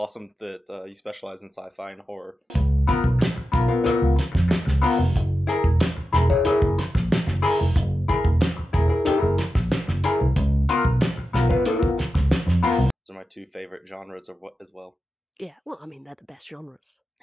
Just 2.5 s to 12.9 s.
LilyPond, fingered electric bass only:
\new Staff \with { instrumentName = "Fingered electric bass" } { \clef bass \time 4/4 \key des \mixolydian \tempo 4 = 92 des,8 r16 ces,16 r8 ces,16 r8 des,16 r16 f,16 r16 des,16 r16 f,,16 | ges,,8 r16 fes,,16 r8 fes,,16 r8 ges,,16 r16 bes,,16 r16 ges,,16 r16 f,,16 | ges,,8 r16 fes,,16 r8 fes,,16 r8 ges,,16 r16 bes,,16 r16 ges,,16 r16 c,16 | des,8 r16 ces,16 r8 ces,16 r4 des,16 r16 f,16 r16 c,16 | }